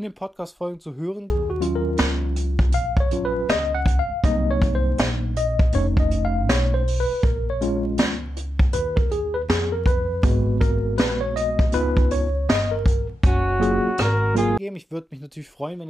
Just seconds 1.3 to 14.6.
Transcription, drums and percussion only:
1.62 closed hi-hat medium
1.97 snare loud
1.97 closed hi-hat medium
2.36 closed hi-hat medium
2.59 kick medium
2.72 closed hi-hat medium
2.97 kick medium
3.11 closed hi-hat medium
3.49 snare loud
3.49 closed hi-hat medium
3.86 kick medium
3.86 closed hi-hat medium
4.24 kick loud
4.24 closed hi-hat loud
4.62 kick medium
4.62 closed hi-hat medium
4.98 snare loud
4.98 closed hi-hat medium
5.36 closed hi-hat medium
5.59 kick loud
5.72 closed hi-hat medium
5.97 kick medium
6.11 closed hi-hat medium
6.49 snare loud
6.49 closed hi-hat medium
6.87 open hi-hat medium
7.23 kick loud
7.23 closed hi-hat medium
7.61 closed hi-hat medium
7.98 snare loud
7.98 closed hi-hat medium
8.36 closed hi-hat medium
8.59 kick loud
8.73 closed hi-hat medium
8.97 kick medium
9.11 closed hi-hat medium
9.50 snare loud
9.50 closed hi-hat medium
9.86 kick medium
9.86 closed hi-hat medium
10.23 kick loud
10.23 closed hi-hat loud
10.61 kick medium
10.61 closed hi-hat medium
10.98 snare loud
10.98 closed hi-hat medium
11.36 closed hi-hat medium
11.59 kick loud
11.72 closed hi-hat medium
11.97 kick medium
12.11 closed hi-hat medium
12.50 snare loud
12.50 closed hi-hat medium
12.86 kick medium
12.86 closed hi-hat medium
13.23 kick loud
13.23 closed hi-hat medium
13.62 closed hi-hat medium
13.98 cross-stick loud
13.98 closed hi-hat medium
14.36 closed hi-hat medium

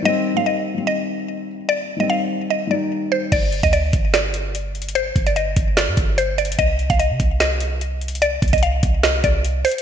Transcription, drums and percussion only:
3.32 kick loud
3.32 closed hi-hat medium
3.32 crash loud
3.52 closed hi-hat medium
3.63 kick medium
3.63 closed hi-hat medium
3.73 closed hi-hat medium
3.93 kick medium
3.93 closed hi-hat medium
4.14 snare loud
4.14 closed hi-hat medium
4.34 closed hi-hat medium
4.55 closed hi-hat medium
4.75 closed hi-hat medium
4.82 closed hi-hat medium
4.89 closed hi-hat medium
4.95 closed hi-hat medium
5.16 kick medium
5.16 closed hi-hat medium
5.27 closed hi-hat medium
5.36 closed hi-hat medium
5.56 kick loud
5.56 closed hi-hat medium
5.77 snare loud
5.77 closed hi-hat medium
5.97 kick loud
5.97 closed hi-hat medium
6.18 closed hi-hat medium
6.38 closed hi-hat medium
6.45 closed hi-hat medium
6.52 closed hi-hat medium
6.59 kick loud
6.59 closed hi-hat medium
6.79 closed hi-hat medium
6.90 kick medium
6.90 closed hi-hat medium
7.00 closed hi-hat medium
7.20 kick loud
7.20 closed hi-hat medium
7.40 snare loud
7.40 closed hi-hat medium
7.60 closed hi-hat medium
7.81 closed hi-hat medium
8.01 closed hi-hat medium
8.08 closed hi-hat medium
8.15 closed hi-hat medium
8.22 closed hi-hat medium
8.42 kick medium
8.42 closed hi-hat medium
8.48 closed hi-hat medium
8.53 kick medium
8.53 closed hi-hat medium
8.58 closed hi-hat medium
8.63 closed hi-hat medium
8.83 kick loud
8.83 closed hi-hat medium
9.03 snare loud
9.03 closed hi-hat medium
9.24 kick loud
9.24 closed hi-hat medium
9.45 closed hi-hat medium
9.65 closed hi-hat medium
9.65 open hi-hat medium
9.72 closed hi-hat medium

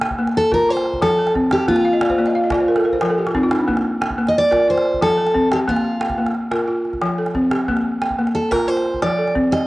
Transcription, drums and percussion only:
0.01 calabash click medium
0.11 calabash thump medium
0.19 calabash click soft
0.27 calabash click soft
0.52 calabash thump medium
0.77 calabash click medium
0.86 calabash click soft
0.93 calabash thump medium
1.02 calabash click medium
1.27 calabash click medium
1.35 calabash thump medium
1.51 calabash click medium
1.59 calabash click soft
1.68 calabash thump medium
1.76 calabash click medium
2.01 calabash click medium
2.10 calabash thump medium
2.18 calabash click soft
2.26 calabash click soft
2.50 calabash thump medium
2.50 calabash click medium
2.76 calabash click medium
2.84 calabash click soft
2.93 calabash thump soft
3.01 calabash click medium
3.27 calabash click medium
3.35 calabash thump medium
3.51 calabash click medium
3.60 calabash click soft
3.68 calabash thump medium
3.77 calabash click medium
4.02 calabash click medium
4.10 calabash thump medium
4.19 calabash click soft
4.27 calabash click soft
4.52 calabash thump medium
4.52 calabash click medium
4.78 calabash click soft
4.86 calabash click soft
4.94 calabash thump medium
5.02 calabash click medium
5.27 calabash click soft
5.35 calabash thump medium
5.52 calabash click medium
5.60 calabash click soft
5.68 calabash thump medium
5.76 calabash click soft
5.85 calabash click soft
6.01 calabash click medium
6.10 calabash thump medium
6.10 calabash click soft
6.26 calabash click soft
6.35 calabash click soft
6.51 calabash click medium
6.85 calabash click soft
6.93 calabash thump soft
6.93 calabash click soft
7.01 calabash click medium
7.26 calabash click soft
7.35 calabash thump medium
7.51 calabash click medium
7.68 calabash thump medium
7.77 calabash click soft
8.02 calabash click medium
8.10 calabash thump medium
8.19 calabash click soft
8.27 calabash click soft
8.52 calabash thump medium
8.52 calabash click medium
8.77 calabash click soft
8.86 calabash click soft
8.94 calabash thump soft
9.02 calabash click medium
9.28 calabash click soft
9.36 calabash thump medium
9.53 calabash click medium
9.61 calabash click soft

